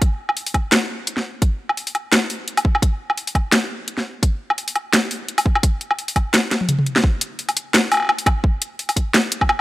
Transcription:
0.02 kick loud
0.02 closed hi-hat medium
0.29 low woodblock soft
0.37 open hi-hat medium
0.47 open hi-hat medium
0.54 kick medium
0.54 closed hi-hat soft
0.54 low woodblock soft
0.72 snare loud
0.72 closed hi-hat medium
1.07 closed hi-hat medium
1.17 snare soft
1.42 kick loud
1.42 closed hi-hat medium
1.69 low woodblock soft
1.77 open hi-hat medium
1.87 open hi-hat medium
1.95 closed hi-hat soft
1.95 low woodblock soft
2.12 snare loud
2.12 closed hi-hat medium
2.30 open hi-hat medium
2.48 closed hi-hat medium
2.57 open hi-hat medium
2.57 low woodblock medium
2.65 kick loud
2.75 low woodblock medium
2.82 kick loud
2.82 closed hi-hat medium
3.10 low woodblock soft
3.17 open hi-hat medium
3.27 open hi-hat medium
3.35 kick medium
3.35 closed hi-hat soft
3.35 low woodblock soft
3.52 snare loud
3.52 closed hi-hat medium
3.88 closed hi-hat medium
3.98 snare soft
4.23 kick loud
4.23 closed hi-hat medium
4.50 low woodblock medium
4.58 open hi-hat medium
4.68 open hi-hat medium
4.76 closed hi-hat soft
4.76 low woodblock soft
4.93 snare loud
4.93 closed hi-hat medium
5.11 open hi-hat medium
5.28 closed hi-hat medium
5.38 open hi-hat medium
5.38 low woodblock medium
5.46 kick loud
5.55 low woodblock medium
5.63 kick loud
5.63 closed hi-hat medium
5.81 closed hi-hat soft
5.91 low woodblock medium
5.99 open hi-hat medium
6.08 open hi-hat medium
6.16 kick medium
6.16 closed hi-hat soft
6.16 low woodblock soft
6.34 snare loud
6.34 closed hi-hat medium
6.51 snare medium
6.51 closed hi-hat soft
6.61 high tom medium
6.69 closed hi-hat medium
6.69 mid tom medium
6.79 mid tom medium
6.86 closed hi-hat soft
6.96 snare medium
7.04 kick loud
7.21 closed hi-hat medium
7.39 open hi-hat medium
7.49 open hi-hat medium
7.49 low woodblock soft
7.57 closed hi-hat medium
7.74 snare loud
7.74 closed hi-hat soft
7.92 open hi-hat medium
7.92 low woodblock medium
7.94 low woodblock soft
7.97 low woodblock soft
8.00 low woodblock soft
8.02 low woodblock soft
8.05 low woodblock soft
8.07 low woodblock soft
8.09 low woodblock medium
8.19 open hi-hat medium
8.26 kick loud
8.26 closed hi-hat medium
8.26 low woodblock medium
8.44 kick loud
8.62 closed hi-hat medium
8.79 open hi-hat medium
8.89 open hi-hat medium
8.89 low woodblock soft
8.96 kick medium
8.96 closed hi-hat medium
9.14 snare loud
9.14 closed hi-hat soft
9.32 closed hi-hat medium
9.41 kick medium
9.41 low woodblock medium
9.49 low woodblock medium

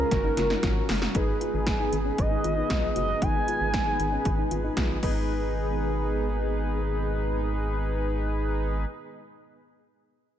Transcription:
0.00 1.11 C#3 medium
0.00 0.10 G#3 medium
0.00 0.21 C#4 medium
0.00 0.89 A#4 medium
0.11 0.30 F#1 loud
0.11 1.14 F#3 medium
0.11 1.14 A#3 medium
0.11 1.13 C#4 medium
0.11 1.13 F#4 medium
0.11 1.14 F#4 medium
0.11 1.13 A#4 medium
0.11 kick loud
0.11 snare medium
0.11 closed hi-hat medium
0.24 0.36 D#4 medium
0.37 0.55 F#1 loud
0.37 0.49 F4 medium
0.37 snare medium
0.37 closed hi-hat medium
0.50 0.61 D#4 medium
0.50 snare medium
0.63 0.81 G#1 loud
0.63 0.86 F4 medium
0.63 kick loud
0.63 snare medium
0.63 closed hi-hat medium
0.89 1.07 F#1 loud
0.89 1.12 F#4 medium
0.89 snare loud
0.89 open hi-hat medium
1.02 snare medium
1.15 1.33 G#1 loud
1.15 4.99 D#3 medium
1.15 4.99 G#3 medium
1.15 4.99 B3 medium
1.15 1.37 D#4 medium
1.15 4.99 D#4 medium
1.15 4.99 G#4 medium
1.15 2.20 G#4 medium
1.15 4.99 G#4 medium
1.15 4.99 B4 medium
1.15 kick loud
1.15 closed hi-hat medium
1.41 1.63 F4 medium
1.41 closed hi-hat medium
1.54 1.72 G#1 loud
1.67 kick loud
1.67 snare loud
1.67 closed hi-hat medium
1.80 2.02 D#4 medium
1.92 2.11 G#1 loud
1.92 closed hi-hat medium
2.05 2.28 C#4 medium
2.18 2.37 G#1 loud
2.18 2.95 D#5 loud
2.18 kick loud
2.18 closed hi-hat medium
2.31 2.42 D#4 medium
2.44 2.62 G#1 loud
2.44 2.56 F4 medium
2.44 closed hi-hat medium
2.57 2.68 D#4 medium
2.70 2.88 B1 loud
2.70 kick loud
2.70 snare loud
2.70 closed hi-hat medium
2.96 3.14 F#1 loud
2.96 3.18 F#4 medium
2.96 3.23 D#5 loud
2.96 closed hi-hat medium
3.22 3.40 G#1 loud
3.22 3.44 D#4 medium
3.22 4.77 G#5 loud
3.22 kick loud
3.22 closed hi-hat medium
3.48 3.70 F4 medium
3.48 closed hi-hat medium
3.61 3.79 G#1 loud
3.74 kick loud
3.74 snare loud
3.74 closed hi-hat medium
3.86 4.09 D#4 medium
3.99 4.17 G#1 loud
3.99 closed hi-hat medium
4.12 4.35 C#4 medium
4.25 4.43 G#1 loud
4.25 kick loud
4.25 closed hi-hat medium
4.38 4.49 D#4 medium
4.51 4.69 G#1 loud
4.51 4.62 F4 medium
4.51 closed hi-hat medium
4.64 4.75 D#4 medium
4.77 4.95 B1 medium
4.77 5.00 F4 medium
4.77 kick loud
4.77 snare loud
4.77 closed hi-hat medium
5.03 8.85 G#1 medium
5.03 8.85 D#3 medium
5.03 8.85 G#3 medium
5.03 8.85 B3 medium
5.03 8.85 D#4 medium
5.03 8.85 G#4 medium
5.03 8.85 B4 medium
5.03 kick loud
5.03 crash medium
5.07 8.89 B3 medium
5.07 8.93 D#4 medium
5.15 8.97 G#4 medium

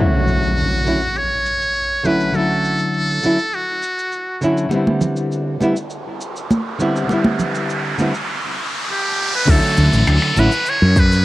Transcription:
0.00 0.81 D3 medium
0.00 0.82 F#3 medium
0.00 0.83 A3 medium
0.00 0.83 C#4 medium
0.00 0.84 E4 medium
0.00 1.19 F#4 medium
0.00 impact medium
0.28 cabasa medium
0.43 cabasa soft
0.57 cabasa soft
0.85 0.99 D3 medium
0.85 0.99 F#3 medium
0.85 0.99 A3 medium
0.85 1.00 C#4 medium
0.85 1.00 E4 medium
0.85 cabasa medium
1.02 cabasa medium
1.16 2.08 C#5 loud
1.16 cabasa soft
1.46 cabasa medium
1.61 cabasa medium
1.75 cabasa soft
2.04 2.31 D3 medium
2.04 2.31 F#3 medium
2.04 2.31 A3 medium
2.04 2.32 C#4 medium
2.04 2.32 E4 medium
2.04 2.37 B4 medium
2.04 cabasa medium
2.20 cabasa soft
2.32 3.19 D3 medium
2.32 3.20 F#3 medium
2.32 3.20 A3 medium
2.32 3.56 A4 loud
2.32 cabasa soft
2.37 3.21 C#4 medium
2.37 3.22 E4 medium
2.65 cabasa medium
2.79 cabasa soft
2.94 cabasa soft
3.23 3.36 D3 medium
3.23 3.36 F#3 medium
3.23 3.37 A3 medium
3.23 3.37 C#4 medium
3.23 3.38 E4 medium
3.23 cabasa medium
3.38 cabasa medium
3.53 4.43 F#4 medium
3.53 cabasa soft
3.83 cabasa medium
3.98 cabasa medium
4.12 cabasa soft
4.41 4.68 D3 medium
4.41 4.68 F#3 medium
4.41 4.69 A3 medium
4.41 4.69 C#4 medium
4.41 4.70 E4 medium
4.41 cabasa medium
4.57 cabasa medium
4.69 5.56 D3 medium
4.69 5.57 G3 medium
4.69 5.58 B3 medium
4.69 riser medium
4.69 muted conga soft
4.69 cabasa soft
4.74 5.59 C4 medium
4.74 5.60 E4 medium
4.87 high conga medium
5.01 low conga medium
5.01 cabasa medium
5.17 cabasa medium
5.32 cabasa soft
5.60 5.74 D3 medium
5.60 5.74 G3 medium
5.60 5.75 B3 medium
5.60 5.75 C4 medium
5.60 5.75 E4 medium
5.60 high conga medium
5.60 cabasa medium
5.76 cabasa medium
5.90 cabasa soft
6.21 cabasa medium
6.36 cabasa medium
6.51 high conga medium
6.51 cabasa soft
6.78 7.06 D3 medium
6.78 7.06 G3 medium
6.78 7.07 B3 medium
6.78 7.07 C4 medium
6.78 7.07 E4 loud
6.78 cabasa medium
6.96 cabasa soft
7.07 7.94 D3 medium
7.07 7.95 G3 medium
7.07 7.96 B3 medium
7.07 muted conga medium
7.07 cabasa soft
7.12 7.96 C4 medium
7.12 7.97 E4 medium
7.24 high conga medium
7.39 low conga medium
7.39 cabasa medium
7.55 cabasa medium
7.70 cabasa medium
7.98 8.11 D3 medium
7.98 8.12 G3 medium
7.98 8.12 B3 medium
7.98 8.13 C4 medium
7.98 8.13 E4 medium
7.98 high conga medium
7.98 cabasa medium
8.14 cabasa medium
8.90 9.31 G4 medium
9.35 9.52 B4 medium
9.45 9.58 D2 medium
9.45 10.32 D3 medium
9.45 10.33 F#3 medium
9.45 10.34 A3 medium
9.45 kick loud
9.45 downlifter medium
9.45 cabasa soft
9.50 10.34 C#4 medium
9.50 10.35 E4 medium
9.50 10.41 A4 loud
9.62 open hi-hat medium
9.77 9.88 D2 medium
9.77 cabasa medium
9.93 10.03 A1 medium
9.93 open hi-hat medium
9.93 cabasa medium
10.07 10.17 D2 medium
10.07 finger snap loud
10.07 cabasa soft
10.22 finger snap soft
10.22 open hi-hat medium
10.36 10.47 A1 medium
10.36 10.49 D3 medium
10.36 10.50 F#3 medium
10.36 10.50 A3 medium
10.36 10.50 C#4 medium
10.36 10.51 E4 medium
10.36 10.71 B4 loud
10.36 cabasa medium
10.52 open hi-hat medium
10.52 cabasa medium
10.66 11.01 C#5 loud
10.66 cabasa soft
10.82 11.24 F#2 medium
10.96 11.24 B4 loud
10.96 kick loud
10.96 cabasa medium
11.12 open hi-hat medium
11.12 cabasa medium

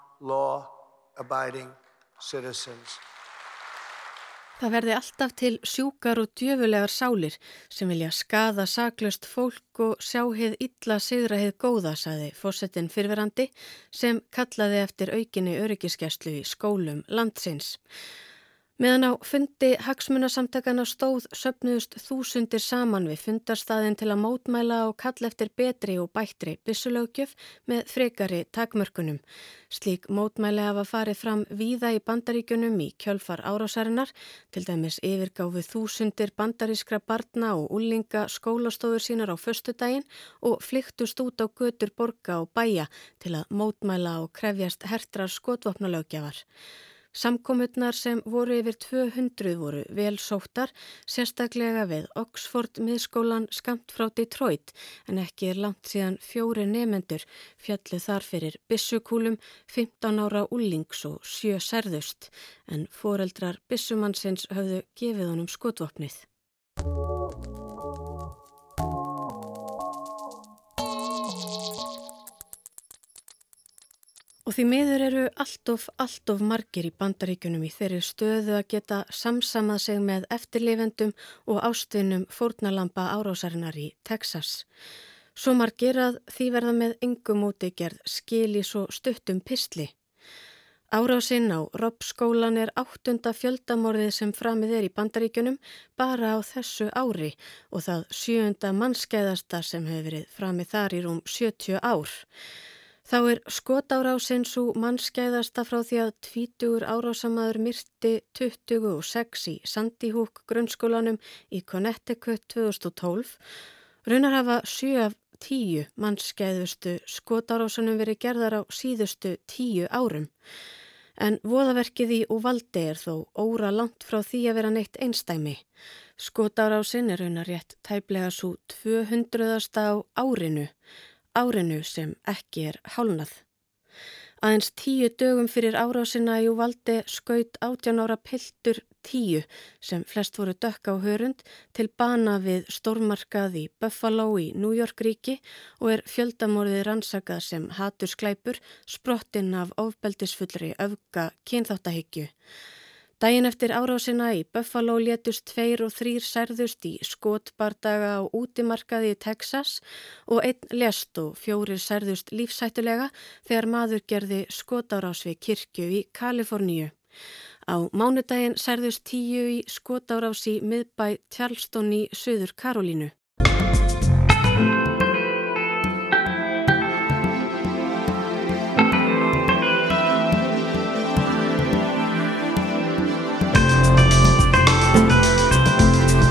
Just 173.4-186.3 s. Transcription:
173.40 174.01 G1 medium
173.40 174.25 F3 medium
173.40 174.26 A3 medium
173.40 174.26 C4 medium
173.40 174.27 D4 medium
173.40 173.98 F4 medium
173.40 174.27 G4 medium
173.45 kick loud
173.45 cross-stick medium
173.45 shaker soft
173.60 high conga medium
173.74 kick medium
173.74 shaker medium
173.89 shaker soft
174.01 174.31 F1 medium
174.01 high conga medium
174.01 shaker soft
174.29 174.39 G2 medium
174.29 174.43 A4 loud
174.29 high tom medium
174.29 shaker medium
174.44 174.53 G1 medium
174.44 174.57 B4 loud
174.44 mid tom medium
174.44 high conga medium
174.44 shaker soft
174.56 178.74 F3 medium
174.56 178.74 A3 medium
174.56 183.51 A3 medium
174.56 183.51 C4 medium
174.56 178.75 C4 medium
174.56 178.74 E4 medium
174.56 178.76 E4 medium
174.56 183.51 G4 medium
174.56 175.00 C5 medium
174.60 178.76 G4 medium
174.86 low conga medium
175.00 175.13 C5 medium
175.00 high conga medium
175.14 175.56 B4 medium
175.56 176.14 A4 medium
175.84 high conga medium
176.12 176.25 G4 medium
176.26 176.68 E4 medium
176.26 high conga soft
176.68 176.81 G4 medium
176.68 high conga medium
176.68 low conga medium
176.82 177.38 A4 medium
177.10 low conga medium
177.24 high conga medium
177.65 high conga medium
178.08 high conga medium
178.49 high conga medium
178.76 183.22 E3 medium
178.76 183.51 E3 medium
178.76 183.23 A3 medium
178.76 183.23 C4 medium
178.76 183.51 D4 medium
178.76 183.24 D4 medium
178.76 178.92 A4 medium
178.80 183.24 G4 medium
178.92 179.07 B4 medium
178.92 high conga medium
179.07 179.48 C5 medium
179.33 low conga medium
179.48 179.54 C5 medium
179.48 high conga medium
179.62 179.88 B4 medium
179.90 182.95 E5 medium
179.90 high conga medium
180.32 high conga medium
180.74 high conga medium
181.17 high conga medium
181.17 low conga medium
181.59 low conga medium
181.73 high conga medium
182.57 high conga medium
182.98 high conga medium
183.41 high conga medium
183.53 184.32 F1 loud
183.53 184.91 F3 medium
183.53 186.31 F3 medium
183.53 184.91 A3 medium
183.53 186.31 A3 medium
183.53 186.31 C4 medium
183.53 184.92 C4 medium
183.53 185.77 E4 medium
183.53 184.92 E4 medium
183.53 186.31 G4 medium
183.53 183.95 C5 loud
183.53 kick loud
183.53 open hi-hat medium
183.53 shaker soft
183.57 184.93 G4 medium
183.69 open hi-hat soft
183.69 shaker soft
183.84 shaker medium
183.97 184.53 D5 loud
183.97 open hi-hat soft
183.97 low conga medium
183.97 shaker soft
184.11 open hi-hat medium
184.11 shaker soft
184.24 open hi-hat soft
184.24 high conga medium
184.39 185.44 F1 medium
184.39 kick loud
184.39 shaker medium
184.53 184.67 C5 medium
184.53 open hi-hat soft
184.53 low conga medium
184.53 shaker soft
184.67 185.07 A4 loud
184.67 cross-stick medium
184.67 open hi-hat medium
184.67 shaker soft
184.81 open hi-hat soft
184.81 shaker soft
184.94 185.09 F3 loud
184.94 185.09 A3 medium
184.94 185.09 C4 medium
184.94 185.09 E4 medium
184.94 185.10 G4 loud
184.94 high conga medium
184.94 shaker medium
185.10 185.51 B4 medium
185.10 open hi-hat soft
185.10 low conga medium
185.10 shaker soft
185.23 open hi-hat medium
185.23 shaker soft
185.38 open hi-hat soft
185.38 shaker soft
185.51 185.60 C2 medium
185.51 186.31 C5 medium
185.51 shaker medium
185.66 open hi-hat soft
185.66 high conga medium
185.66 low conga medium
185.66 shaker soft
185.77 186.31 F1 loud
185.77 186.31 F3 medium
185.77 186.31 A3 medium
185.77 186.31 C4 medium
185.77 186.31 E4 medium
185.77 kick loud
185.77 open hi-hat medium
185.77 shaker soft
185.81 186.31 G4 medium
185.94 open hi-hat soft
185.94 shaker soft
186.08 shaker medium
186.22 kick medium
186.22 open hi-hat soft
186.22 low conga medium
186.22 shaker soft

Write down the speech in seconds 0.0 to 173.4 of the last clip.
law abiding citizens. Það verði alltaf til sjúkar og djöfulegar sálir sem vilja skada saklust fólk og sjá heið illa sigra heið góða, saði fósettin fyrverandi sem kallaði eftir aukinni öryggiskeslu í skólum landsins. Meðan á fundi hagsmunasamtakana stóð söpnuðust þúsundir saman við fundarstaðin til að mótmæla og kalla eftir betri og bættri byssulögjöf með frekari takmörkunum. Slík mótmæli hafa farið fram víða í bandaríkunum í kjölfar árásarinnar, til dæmis yfirgáfið þúsundir bandarískra barna og úlinga skólastofur sínar á föstudaginn og flyktust út á götur borga og bæja til að mótmæla og krefjast hertrar skotvopnalögjafar. Samkomutnar sem voru yfir 200 voru vel sóttar, sérstaklega við Oxford miðskólan skamt frá Detroit en ekki er langt síðan fjóri nefendur fjallu þar fyrir bissukúlum, 15 ára úlings og sjö særðust en foreldrar bissumannsins höfðu gefið honum skotvopnið. Og því miður eru allt of, allt of margir í bandaríkunum í þeirri stöðu að geta samsamað sig með eftirlifendum og ástvinnum fórnalampa árásarinnar í Texas. Svo margir að því verða með yngum úti gerð skil í svo stuttum pistli. Árásinn á Robbskólan er áttunda fjöldamorðið sem framið er í bandaríkunum bara á þessu ári og það sjöunda mannskeiðasta sem hefur verið framið þar í rúm 70 ár. Þá er skotárásinn svo mannskæðasta frá því að tvítugur árásamaður myrti 26 í Sandy Hook grunnskólanum í Connecticut 2012. Raunar hafa 7 af 10 mannskæðustu skotárásunum verið gerðar á síðustu 10 árum. En voðaverkið í Uvaldi er þó óra langt frá því að vera neitt einstæmi. Skotárásinn er raunar rétt tæplega svo 200. á árinu árinu sem ekki er hálnað. Aðeins tíu dögum fyrir árásina í valdi skaut 18 ára piltur tíu sem flest voru dökka á hörund til bana við stórmarkað í Buffalo í New York ríki og er fjöldamorðið rannsakað sem hatur sklæpur sprottinn af ofbeldisfullri öfga kynþáttahyggju. Dægin eftir árásina í Buffalo létust tveir og þrýr særðust í skotbardaga á útimarkaði í Texas og einn lest og fjórir særðust lífsættulega þegar maður gerði skotárás við kirkju í Kaliforníu. Á mánudagin særðust tíu í skotárás í miðbæ Charleston í Suður Karolínu.